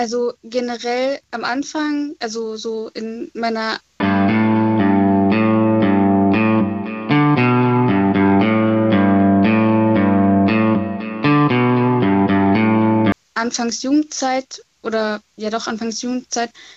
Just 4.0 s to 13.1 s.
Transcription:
4.03 G2
4.28 A2
4.79 G2
5.32 A2
5.82 G2
6.34 A2
6.60 G2
7.11 D3
7.37 B2
7.88 G2
8.15 G2
8.41 A2
8.92 G2
9.45 A2
9.96 G2
10.48 A2
10.75 G2
11.24 D3
11.50 B2
12.02 G2
12.29 G2
12.54 A2
13.06 G2

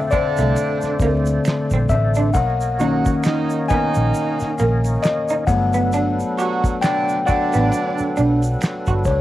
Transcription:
Already playing: D3 A3 C4 A4 C5 D5 E5 F5 G5
0.11 D3 C4 D4 D5, muted fingered electric bass stroke, kick, ride, shaker
0.36 C2 A3, snare, ride, shaker
0.56 ride, shaker
0.82 muted fingered electric bass stroke, snare, shaker
1.00 D2 D3 A3 A#3 C4, kick, ride, shaker
1.26 ride, shaker
1.45 finger snap, snare, clap, ride, shaker
1.70 A#1 C4, kick, shaker
1.89 A1 E5, muted clean electric guitar stroke, kick, ride, shaker
2.14 D4, ride, shaker
2.34 B1 A#3 A#4 C#5 D#5 F#5, kick, ride, shaker
2.61 ride, shaker
2.79 D#3 F#3 A#3 C#4 D#4 F#4, ride, shaker
3.05 kick, ride, shaker
3.24 D#3 D#4, finger snap, snare, clap, ride, shaker
3.50 shaker
3.68 D#3 B3 D#4 G#5, muted fingered electric bass stroke, kick, ride, shaker
3.94 A#1, ride, shaker
4.14 ride, shaker
4.40 muted fingered electric bass stroke, snare, shaker
4.59 A#1 A#3, ride, shaker
4.84 ride, shaker
5.02 D#5, finger snap, snare, clap, ride, shaker
5.29 D#4, shaker
5.47 G1 F#3 A3 B3 D4 A4 B4 F#5, muted clean electric guitar stroke, kick, open hi-hat, ride, shaker
5.73 B3, ride, shaker
5.92 D4, hi-hat pedal, ride, shaker
6.20 ride, shaker
6.37 F#3 F#4 G4, ride, shaker
6.64 kick, ride, shaker
6.81 D3 D4 G5, finger snap, muted clean electric guitar stroke, snare, clap, ride, shaker
7.09 ride, shaker
7.26 D3 D4 F#4 F#5, muted fingered electric bass stroke, kick, ride, shaker
7.52 A1 B3, snare, ride, shaker
7.72 ride, shaker
7.98 muted fingered electric bass stroke, shaker
8.17 B1 D4, ride, shaker
8.42 ride, shaker
8.61 finger snap, snare, clap, ride, shaker
8.87 G1 F#4, kick, ride, shaker
9.04 C#2 C#5, muted clean electric guitar stroke, kick, ride, shaker

